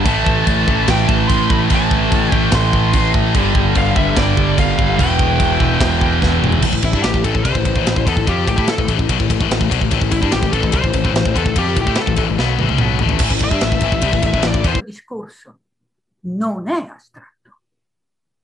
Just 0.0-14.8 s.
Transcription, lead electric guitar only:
0, 0, Header, 1, 2, 480
1, 0, Start_track
1, 0, Key_signature, 0, "minor"
1, 0, Tempo, 411241
1, 67, Time_signature, 4, 2, 24, 8
1, 17289, End_track
2, 0, Start_track
2, 0, Title_t, "Lead electric guitar"
2, 0, Program_c, 0, 29
2, 0, Note_on_c, 0, 81, 95
2, 1049, Note_off_c, 0, 81, 0
2, 1054, Note_on_c, 0, 79, 92
2, 1261, Note_off_c, 0, 79, 0
2, 1266, Note_on_c, 0, 81, 103
2, 1489, Note_on_c, 0, 84, 114
2, 1514, Note_off_c, 0, 81, 0
2, 1746, Note_off_c, 0, 84, 0
2, 1762, Note_on_c, 0, 83, 100
2, 1825, Note_off_c, 0, 83, 0
2, 2042, Note_on_c, 0, 81, 120
2, 2742, Note_off_c, 0, 81, 0
2, 2742, Note_on_c, 0, 79, 120
2, 2973, Note_on_c, 0, 84, 93
2, 3003, Note_off_c, 0, 79, 0
2, 3633, Note_off_c, 0, 84, 0
2, 4410, Note_on_c, 0, 77, 97
2, 4625, Note_off_c, 0, 77, 0
2, 4630, Note_on_c, 0, 76, 86
2, 4863, Note_off_c, 0, 76, 0
2, 4868, Note_on_c, 0, 74, 88
2, 5360, Note_off_c, 0, 74, 0
2, 5367, Note_on_c, 0, 77, 92
2, 5827, Note_on_c, 0, 79, 97
2, 5849, Note_off_c, 0, 77, 0
2, 7216, Note_off_c, 0, 79, 0
2, 7993, Note_on_c, 0, 64, 93
2, 8202, Note_off_c, 0, 64, 0
2, 8207, Note_on_c, 0, 67, 90
2, 8446, Note_off_c, 0, 67, 0
2, 8454, Note_on_c, 0, 69, 81
2, 8677, Note_off_c, 0, 69, 0
2, 8681, Note_on_c, 0, 72, 82
2, 9388, Note_off_c, 0, 72, 0
2, 9436, Note_on_c, 0, 69, 70
2, 9661, Note_off_c, 0, 69, 0
2, 9670, Note_on_c, 0, 67, 86
2, 9891, Note_off_c, 0, 67, 0
2, 9905, Note_on_c, 0, 67, 75
2, 10135, Note_off_c, 0, 67, 0
2, 10149, Note_on_c, 0, 69, 89
2, 10377, Note_off_c, 0, 69, 0
2, 11807, Note_on_c, 0, 64, 92
2, 12045, Note_off_c, 0, 64, 0
2, 12050, Note_on_c, 0, 67, 80
2, 12285, Note_on_c, 0, 69, 91
2, 12288, Note_off_c, 0, 67, 0
2, 12525, Note_off_c, 0, 69, 0
2, 12542, Note_on_c, 0, 72, 97
2, 13240, Note_off_c, 0, 72, 0
2, 13281, Note_on_c, 0, 69, 93
2, 13504, Note_off_c, 0, 69, 0
2, 13521, Note_on_c, 0, 67, 85
2, 13744, Note_off_c, 0, 67, 0
2, 13789, Note_on_c, 0, 67, 92
2, 13999, Note_off_c, 0, 67, 0
2, 14014, Note_on_c, 0, 69, 100
2, 14231, Note_off_c, 0, 69, 0
2, 15686, Note_on_c, 0, 76, 101
2, 16607, Note_off_c, 0, 76, 0
2, 16652, Note_on_c, 0, 76, 98
2, 16872, Note_off_c, 0, 76, 0
2, 16890, Note_on_c, 0, 74, 101
2, 17111, Note_off_c, 0, 74, 0
2, 17118, Note_on_c, 0, 72, 72
2, 17289, Note_off_c, 0, 72, 0
2, 17289, End_track
0, 0, End_of_file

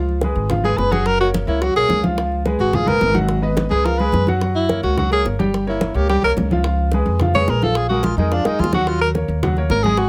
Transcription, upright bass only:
0, 0, Header, 1, 2, 480
1, 0, Start_track
1, 0, Tempo, 278940
1, 1824, Time_signature, 4, 2, 24, 8
1, 17359, End_track
2, 0, Start_track
2, 0, Title_t, "Upright bass"
2, 0, Program_c, 0, 32
2, 0, Note_on_c, 0, 37, 92
2, 521, Note_off_c, 0, 37, 0
2, 610, Note_on_c, 0, 32, 88
2, 1286, Note_off_c, 0, 32, 0
2, 1331, Note_on_c, 0, 30, 81
2, 2445, Note_off_c, 0, 30, 0
2, 2531, Note_on_c, 0, 37, 86
2, 2985, Note_off_c, 0, 37, 0
2, 3010, Note_on_c, 0, 35, 67
2, 3235, Note_off_c, 0, 35, 0
2, 3245, Note_on_c, 0, 37, 93
2, 4365, Note_off_c, 0, 37, 0
2, 4454, Note_on_c, 0, 32, 86
2, 5131, Note_off_c, 0, 32, 0
2, 5182, Note_on_c, 0, 32, 97
2, 6295, Note_off_c, 0, 32, 0
2, 6379, Note_on_c, 0, 37, 80
2, 7055, Note_off_c, 0, 37, 0
2, 7103, Note_on_c, 0, 42, 80
2, 8216, Note_off_c, 0, 42, 0
2, 8311, Note_on_c, 0, 37, 92
2, 8982, Note_off_c, 0, 37, 0
2, 9022, Note_on_c, 0, 31, 82
2, 10136, Note_off_c, 0, 31, 0
2, 10227, Note_on_c, 0, 37, 92
2, 10677, Note_off_c, 0, 37, 0
2, 10708, Note_on_c, 0, 36, 67
2, 10934, Note_off_c, 0, 36, 0
2, 10953, Note_on_c, 0, 37, 99
2, 12060, Note_off_c, 0, 37, 0
2, 12144, Note_on_c, 0, 41, 90
2, 12817, Note_off_c, 0, 41, 0
2, 12869, Note_on_c, 0, 34, 98
2, 13976, Note_off_c, 0, 34, 0
2, 14053, Note_on_c, 0, 41, 87
2, 14506, Note_off_c, 0, 41, 0
2, 14545, Note_on_c, 0, 41, 66
2, 14770, Note_off_c, 0, 41, 0
2, 14780, Note_on_c, 0, 39, 92
2, 15889, Note_off_c, 0, 39, 0
2, 15972, Note_on_c, 0, 39, 89
2, 16647, Note_off_c, 0, 39, 0
2, 16683, Note_on_c, 0, 32, 89
2, 17359, Note_off_c, 0, 32, 0
2, 17359, End_track
0, 0, End_of_file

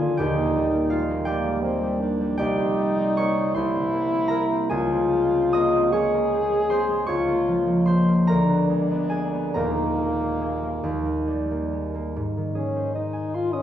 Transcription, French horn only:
0, 0, Header, 1, 2, 480
1, 0, Start_track
1, 0, Key_signature, -4, "major"
1, 0, Tempo, 715137
1, 131, Time_signature, 6, 3, 24, 8
1, 1091, Tempo, 755668
1, 1571, Tempo, 774194
1, 3011, Tempo, 823045
1, 3491, Tempo, 779221
1, 4931, Tempo, 843882
1, 5891, Tempo, 869565
1, 7331, Tempo, 780234
1, 8229, End_track
2, 0, Start_track
2, 0, Title_t, "French horn"
2, 0, Program_c, 0, 60
2, 0, Note_on_c, 0, 65, 76
2, 132, Note_on_c, 0, 63, 93
2, 142, Note_off_c, 0, 65, 0
2, 675, Note_off_c, 0, 63, 0
2, 850, Note_on_c, 0, 58, 72
2, 1092, Note_on_c, 0, 60, 82
2, 1101, Note_off_c, 0, 58, 0
2, 1329, Note_on_c, 0, 62, 77
2, 1339, Note_off_c, 0, 60, 0
2, 1583, Note_on_c, 0, 63, 95
2, 1592, Note_off_c, 0, 62, 0
2, 2296, Note_on_c, 0, 64, 96
2, 2305, Note_off_c, 0, 63, 0
2, 3010, Note_off_c, 0, 64, 0
2, 3016, Note_on_c, 0, 65, 94
2, 3732, Note_on_c, 0, 68, 99
2, 3741, Note_off_c, 0, 65, 0
2, 4442, Note_off_c, 0, 68, 0
2, 4445, Note_on_c, 0, 65, 91
2, 4982, Note_off_c, 0, 65, 0
2, 5166, Note_on_c, 0, 62, 84
2, 5894, Note_on_c, 0, 58, 81
2, 5902, Note_off_c, 0, 62, 0
2, 6974, Note_off_c, 0, 58, 0
2, 7574, Note_on_c, 0, 61, 74
2, 7810, Note_on_c, 0, 63, 75
2, 7819, Note_off_c, 0, 61, 0
2, 8061, Note_on_c, 0, 65, 96
2, 8070, Note_off_c, 0, 63, 0
2, 8179, Note_on_c, 0, 61, 81
2, 8188, Note_off_c, 0, 65, 0
2, 8229, Note_off_c, 0, 61, 0
2, 8229, End_track
0, 0, End_of_file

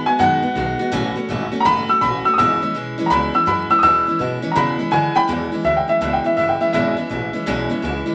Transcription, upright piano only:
0, 0, Header, 1, 2, 480
1, 0, Start_track
1, 0, Key_signature, 4, "major"
1, 0, Tempo, 363416
1, 1227, Time_signature, 4, 2, 24, 8
1, 10754, End_track
2, 0, Start_track
2, 0, Title_t, "Upright piano"
2, 0, Program_c, 0, 0
2, 81, Note_on_c, 0, 80, 99
2, 253, Note_off_c, 0, 80, 0
2, 257, Note_on_c, 0, 78, 102
2, 1194, Note_off_c, 0, 78, 0
2, 2118, Note_on_c, 0, 82, 86
2, 2162, Note_off_c, 0, 82, 0
2, 2184, Note_on_c, 0, 83, 122
2, 2488, Note_off_c, 0, 83, 0
2, 2501, Note_on_c, 0, 88, 89
2, 2660, Note_on_c, 0, 83, 103
2, 2664, Note_off_c, 0, 88, 0
2, 2965, Note_off_c, 0, 83, 0
2, 2975, Note_on_c, 0, 88, 90
2, 3087, Note_on_c, 0, 87, 69
2, 3126, Note_off_c, 0, 88, 0
2, 3129, Note_off_c, 0, 87, 0
2, 3146, Note_on_c, 0, 88, 105
2, 3612, Note_off_c, 0, 88, 0
2, 4043, Note_on_c, 0, 82, 76
2, 4086, Note_off_c, 0, 82, 0
2, 4098, Note_on_c, 0, 83, 112
2, 4404, Note_off_c, 0, 83, 0
2, 4422, Note_on_c, 0, 88, 98
2, 4583, Note_off_c, 0, 88, 0
2, 4585, Note_on_c, 0, 83, 99
2, 4887, Note_off_c, 0, 83, 0
2, 4894, Note_on_c, 0, 88, 92
2, 5004, Note_on_c, 0, 87, 73
2, 5041, Note_off_c, 0, 88, 0
2, 5046, Note_off_c, 0, 87, 0
2, 5061, Note_on_c, 0, 88, 111
2, 5528, Note_off_c, 0, 88, 0
2, 5963, Note_on_c, 0, 82, 69
2, 6005, Note_off_c, 0, 82, 0
2, 6025, Note_on_c, 0, 83, 98
2, 6490, Note_off_c, 0, 83, 0
2, 6494, Note_on_c, 0, 80, 96
2, 6801, Note_off_c, 0, 80, 0
2, 6811, Note_on_c, 0, 79, 101
2, 6820, Note_on_c, 0, 83, 113
2, 6969, Note_off_c, 0, 79, 0
2, 6981, Note_off_c, 0, 83, 0
2, 7458, Note_on_c, 0, 76, 89
2, 7616, Note_off_c, 0, 76, 0
2, 7617, Note_on_c, 0, 79, 86
2, 7775, Note_off_c, 0, 79, 0
2, 7780, Note_on_c, 0, 76, 91
2, 7922, Note_off_c, 0, 76, 0
2, 7942, Note_on_c, 0, 76, 72
2, 8098, Note_off_c, 0, 76, 0
2, 8099, Note_on_c, 0, 79, 88
2, 8257, Note_off_c, 0, 79, 0
2, 8267, Note_on_c, 0, 76, 83
2, 8390, Note_off_c, 0, 76, 0
2, 8410, Note_on_c, 0, 76, 91
2, 8570, Note_on_c, 0, 79, 81
2, 8572, Note_off_c, 0, 76, 0
2, 8730, Note_on_c, 0, 76, 85
2, 8732, Note_off_c, 0, 79, 0
2, 8866, Note_off_c, 0, 76, 0
2, 8886, Note_on_c, 0, 76, 91
2, 10294, Note_off_c, 0, 76, 0
2, 10754, End_track
0, 0, End_of_file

